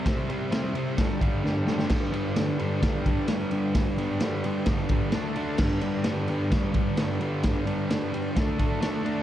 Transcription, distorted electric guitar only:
X:1
M:4/4
L:1/8
Q:1/4=130
K:Gmix
V:1 name="Distorted electric guitar" clef=bass
[C,G,C] [C,G,C] [C,G,C] [C,G,C] [G,,D,G,] [G,,D,G,] [G,,D,G,] [G,,D,G,] | [G,,D,G,] [G,,D,G,] [G,,D,G,] [G,,D,G,] [G,,D,G,] [G,,D,G,] [G,,D,G,] [G,,D,G,] | [G,,D,G,] [G,,D,G,] [G,,D,G,] [G,,D,G,] [G,,D,G,] [G,,D,G,] [D,A,D] [D,A,D] | [G,,D,G,] [G,,D,G,] [G,,D,G,] [G,,D,G,] [G,,D,G,] [G,,D,G,] [G,,D,G,] [G,,D,G,] |
[G,,D,G,] [G,,D,G,] [G,,D,G,] [G,,D,G,] [D,A,D] [D,A,D] [D,A,D] [D,A,D] |]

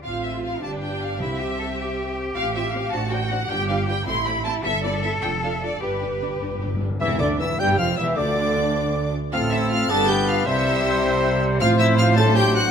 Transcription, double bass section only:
X:1
M:6/8
L:1/8
Q:3/8=104
K:C
V:1 name="Double bass section" clef=bass
A,,,3 G,,,3 | C,,6 | A,,,3 A,,,3 | G,,,3 A,,,3 |
G,,,3 F,,,3 | G,,,3 G,,,3 | E,,, D,, E,,, G,,, F,,, E,,, | D,,4- D,, z |
A,,,3 G,,,3 | C,,6 | A,,,6 |]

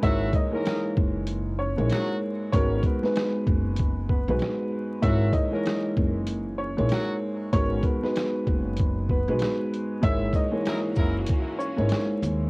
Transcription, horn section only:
X:1
M:4/4
L:1/16
Q:"Swing 16ths" 1/4=96
K:F#mix
V:1 name="Horn section"
[F,F]2 z [A,A]3 z6 [F,F]2 z2 | z16 | [F,F]2 z [A,A]3 z6 [F,F]2 z2 | z16 |
z4 [F,EA] z [F,EA]2 z8 |]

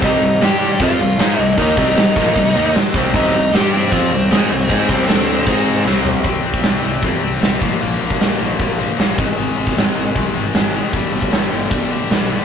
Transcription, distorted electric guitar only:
X:1
M:4/4
L:1/8
Q:1/4=154
K:Cm
V:1 name="Distorted electric guitar" clef=bass
[C,G,C] [C,G,] [G,DG]2 [F,CF] [C,G,] [A,EA] [C,G,] | [E,B,E] [C,G,C] [C,G,] [B,,F,B,] [C,G,] [E,B,E] z [C,G,C] | [C,G,C] [C,G,] [G,DG]2 [F,CF] [C,G,] [A,EA] [C,G,] | [A,EA] [C,G,C] [D,=A,D]2 [_A,EA]2 [C,G,C]2 |
[C,G,C] [C,G,C] [C,G,C] [C,G,C] [C,G,C] [C,G,C] [C,G,C] [B,,F,B,] | [B,,F,B,] [B,,F,B,] [B,,F,B,] [B,,F,B,] [B,,F,B,] [B,,F,B,] [B,,F,B,] [A,,E,A,] | [A,,E,A,] [A,,E,A,] [A,,E,A,] [A,,E,A,] [A,,E,A,] [A,,E,A,] [A,,E,A,] [A,,E,A,] | [G,,D,G,] [G,,D,G,] [G,,D,G,] [G,,D,G,] [G,,D,G,] [G,,D,G,] [G,,D,G,] [G,,D,G,] |]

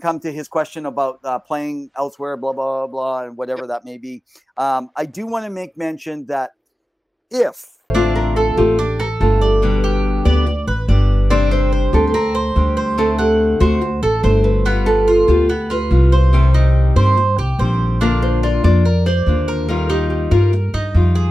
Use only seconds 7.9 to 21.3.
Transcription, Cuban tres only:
X:1
M:4/4
L:1/8
Q:1/4=143
K:Cdor
V:1 name="Cuban tres"
D2 A2 D A2 d- | d G2 d2 =B d2 | C2 c2 C c2 c- | c ^f2 c2 A c2 |
=B,2 F2 B, F2 c- | c E2 c2 G c2 | [K:Bbmix] D2 F2 B d2 B- | B E2 B2 E2 A |]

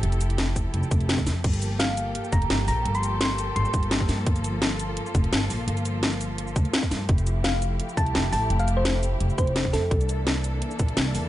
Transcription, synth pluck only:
X:1
M:4/4
L:1/16
Q:1/4=170
K:Gdor
V:1 name="Synth pluck"
z16 | z4 f2 z4 b2 z2 b2 | z c'3 c'2 z2 c'3 z4 z | z16 |
z16 | z4 f2 z4 a2 z2 a2 | z f2 c2 z4 z c2 z2 A2 | z16 |]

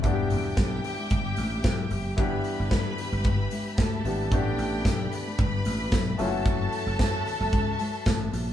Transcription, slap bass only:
X:1
M:4/4
L:1/16
Q:"Swing 16ths" 1/4=112
K:Edor
V:1 name="Slap bass" clef=bass
E,,,2 E,,,2 B,,,2 z2 G,,,2 A,,,2 B,,,2 F,,,2 | G,,,2 z G,,, G,,2 z G,,, G,,,2 z2 D,,2 ^G,,,2 | A,,,2 A,,,2 B,,,2 z2 G,,,2 A,,,2 B,,,2 F,,,2 | F,,,2 z F,,, F,,2 z F,,, C,,2 z2 A,,,2 ^A,,,2 |]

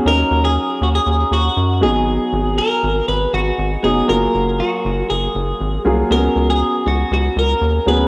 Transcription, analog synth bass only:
X:1
M:4/4
L:1/16
Q:1/4=119
K:F#
V:1 name="Analog synth bass" clef=bass
D,,2 D,,3 z D,,2 D,,2 D,,2 F,,2 G,,,2- | G,,,2 G,,,3 z G,,,2 G,,,2 G,,,2 G,,,2 E,,,2 | F,,,2 F,,,3 z F,,,2 F,,,2 F,,,2 G,,,2 ^B,,,2 | C,,2 C,,3 z C,,2 C,,2 C,,2 D,,2 =D,,2 |]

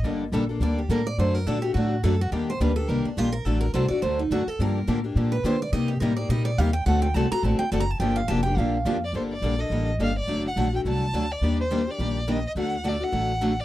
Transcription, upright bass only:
X:1
M:4/4
L:1/8
Q:"Swing" 1/4=211
K:Gm
V:1 name="Upright bass" clef=bass
G,,,2 B,,,2 D,,2 A,,2 | ^F,,2 B,,2 A,,2 F,,2 | E,,2 D,,2 C,, z B,,,2 | A,,,2 C,, z D,,2 ^F,, z |
G,,2 A,,2 B,,2 D,2 | C,2 A,,2 B,,2 E,,2 | D,,2 C,, z A,,, z ^F,,,2 | G,,,2 F,,,2 B,,,2 F,,2 |
G,,,2 B,,,2 A,,,2 G,,,2 | ^F,,,2 B,,,2 C,,2 D,,2 | E,,4 B,,,4 | D,,4 A,,,4 |]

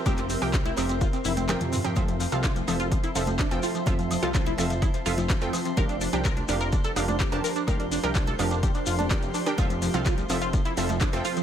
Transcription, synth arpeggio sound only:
X:1
M:4/4
L:1/16
Q:1/4=126
K:F
V:1 name="Synth arpeggio sound"
G C C G C E C C F C E C C z C C | F F, F, F, F F, F, F F, E F, F, D F, F F, | F F, F, F F, E F, F, E F, F F, F, z F, F, | B D D D B D D B D A D D G D B D |
B D D B D A D D G D F D D z D D | F F, F, F, F F, F, F F, E F, F, D F, F F, |]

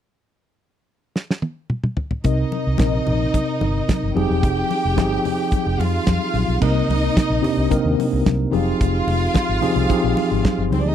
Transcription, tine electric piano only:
X:1
M:4/4
L:1/8
Q:1/4=110
K:Cm
V:1 name="Tine electric piano"
z8 | [C,CEBe] z [C,CEBe]3 z2 [F,CEGA]- | [F,CEGA] z [F,CEGA]3 z3 | [C,B,CEB]2 z [C,CDEG] [C,B,CEB]3 [F,CEGA]- |
[F,CEGA]2 z [F,CEGA] [F,CEGA]3 z |]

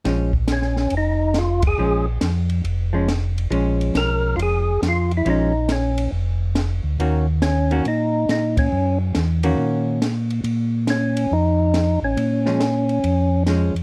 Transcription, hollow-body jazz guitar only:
X:1
M:4/4
L:1/8
Q:"Swing" 1/4=138
K:Bbm
V:1 name="Hollow-body jazz guitar" clef=bass
[F,A,D] z6 z | [F,A,D] z4 [F,A,D] z2 | [F,A,D]4- [F,A,D] z3 | [F,A,D] z6 z |
[E,B,DG] z2 [E,B,DG] z4 | z3 [E,B,DG]3 z2 | z8 | z [F,A,D] z4 [F,A,D] z |]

